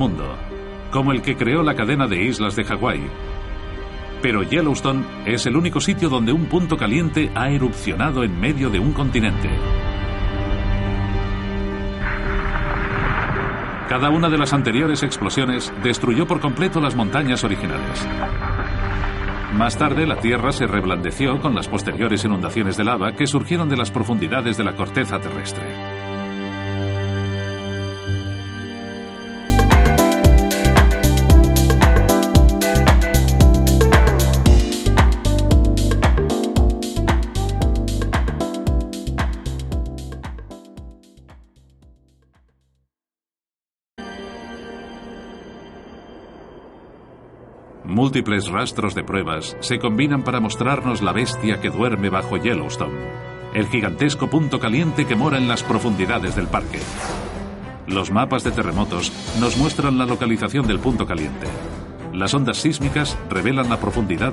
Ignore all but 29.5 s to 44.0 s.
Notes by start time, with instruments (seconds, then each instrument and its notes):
Already playing: fingered electric bass G1, reed electric piano A3 B3 D4, string section G4 G5
29.59 muted clean electric guitar stroke, cross-stick, closed hi-hat, shaker
29.71 clean electric guitar F4 G4 B4 F5, kick, clap, closed hi-hat, shaker
29.85 fingered electric bass D2, cross-stick, clap, closed hi-hat, shaker
29.98 reed electric piano G3 B3 D4 E4, clean electric guitar E4 B4 C5 D5, open hi-hat, shaker
30.12 closed hi-hat, shaker
30.23 fingered electric bass C2, reed electric piano G3 D4 E4, kick, closed hi-hat, shaker
30.38 closed hi-hat, shaker
30.51 clean electric guitar E4 B4 C5 D5, open hi-hat, shaker
30.65 fingered electric bass C2, analog synth lead G4, closed hi-hat, shaker
30.77 kick, clap, closed hi-hat, shaker
30.91 clean electric guitar E4 B4 C5 D5, closed hi-hat, shaker
31.03 fingered electric bass C2, analog synth lead D4, open hi-hat, shaker
31.17 muted clean electric guitar stroke, closed hi-hat, shaker
31.29 reed electric piano G3 D4 E4, analog synth lead E4, kick, closed hi-hat, shaker
31.44 fingered electric bass C2, closed hi-hat, shaker
31.56 muted clean electric guitar stroke, open hi-hat, shaker
31.69 muted clean electric guitar stroke, cross-stick, closed hi-hat, shaker
31.82 clean electric guitar E4 B4 C5 E5, kick, clap, closed hi-hat, shaker
31.96 fingered electric bass G1, cross-stick, shaker
32.09 reed electric piano G3 B3 D4 E4, analog synth lead G4, open hi-hat, shaker
32.23 closed hi-hat, shaker
32.34 fingered electric bass C2, reed electric piano G3 D4 E4, kick, closed hi-hat, shaker
32.49 closed hi-hat, shaker
32.61 clean electric guitar E4 B4 C5 E5, analog synth lead G4, open hi-hat, shaker
32.75 fingered electric bass C2, closed hi-hat, shaker
32.88 kick, clap, closed hi-hat, shaker
33.01 clean electric guitar E4 B4 C5 E5, closed hi-hat, shaker
33.14 fingered electric bass C2, open hi-hat, shaker
33.28 muted clean electric guitar stroke, closed hi-hat, shaker
33.40 reed electric piano G3 D4 E4, kick, closed hi-hat, shaker
33.54 fingered electric bass C2, closed hi-hat, shaker
33.66 muted clean electric guitar stroke, open hi-hat, shaker
33.80 analog synth lead A4, muted clean electric guitar stroke, cross-stick, closed hi-hat, shaker
33.93 clean electric guitar E4 B4 C5 D5, kick, clap, closed hi-hat, shaker
34.07 fingered electric bass C2, cross-stick, clap, closed hi-hat, shaker
34.20 open hi-hat, shaker
34.33 closed hi-hat, shaker
34.45 fingered electric bass G1, reed electric piano A3 B3 D4 F4, kick, closed hi-hat, crash
34.60 closed hi-hat
34.72 open hi-hat
34.86 fingered electric bass G1, analog synth lead G4, closed hi-hat
34.98 kick, clap, closed hi-hat
35.12 closed hi-hat
35.25 fingered electric bass G1, analog synth lead D4, open hi-hat
35.39 closed hi-hat
35.50 reed electric piano A3 B3 D4 E4, kick, closed hi-hat
35.65 fingered electric bass G1, closed hi-hat
35.77 open hi-hat
35.91 cross-stick, closed hi-hat
36.03 kick, clap, closed hi-hat
36.17 fingered electric bass D2, analog synth lead G4, cross-stick
36.30 reed electric piano A3 B3 D4 F4, analog synth lead G4, open hi-hat
36.44 closed hi-hat
36.56 fingered electric bass G1, reed electric piano A3 B3 D4 F4, kick, closed hi-hat
36.70 closed hi-hat
36.83 open hi-hat
36.96 fingered electric bass G1, analog synth lead E4, closed hi-hat
37.09 kick, clap, closed hi-hat
37.23 closed hi-hat
37.35 fingered electric bass G1, analog synth lead G4, open hi-hat
37.49 closed hi-hat
37.61 reed electric piano A3 B3 D4 E4, kick, closed hi-hat
37.76 fingered electric bass G1, closed hi-hat
37.88 open hi-hat
38.02 cross-stick, closed hi-hat
38.14 kick, clap, closed hi-hat
38.28 fingered electric bass D2, cross-stick, clap, closed hi-hat
38.40 reed electric piano G3 B3 D4 E4, open hi-hat
38.54 closed hi-hat
38.66 fingered electric bass C2, reed electric piano G3 B3 D4 E4, kick, closed hi-hat
38.81 closed hi-hat
38.93 open hi-hat
39.07 fingered electric bass C2, closed hi-hat
39.19 kick, clap, closed hi-hat
39.33 closed hi-hat
39.46 fingered electric bass C2, open hi-hat
39.59 closed hi-hat
39.71 reed electric piano G3 B3 D4 E4, kick, closed hi-hat
39.86 fingered electric bass C2, closed hi-hat
39.98 open hi-hat
40.12 cross-stick, closed hi-hat
40.24 kick, clap, closed hi-hat
40.38 fingered electric bass G1, cross-stick
40.50 reed electric piano G3 B3 D4 E4, open hi-hat
40.65 closed hi-hat
40.76 fingered electric bass C2, reed electric piano G3 B3 D4 E4, kick, closed hi-hat
40.91 closed hi-hat
41.03 open hi-hat
41.17 fingered electric bass C2, closed hi-hat
41.30 kick, clap, closed hi-hat
41.44 closed hi-hat
41.56 fingered electric bass C2, open hi-hat
41.70 closed hi-hat
41.81 reed electric piano G3 B3 D4 E4, kick, closed hi-hat
41.96 fingered electric bass C2, closed hi-hat
42.08 open hi-hat
42.22 cross-stick, closed hi-hat
42.34 kick, clap, closed hi-hat
42.48 fingered electric bass C2, cross-stick, clap, closed hi-hat
42.61 open hi-hat
42.75 closed hi-hat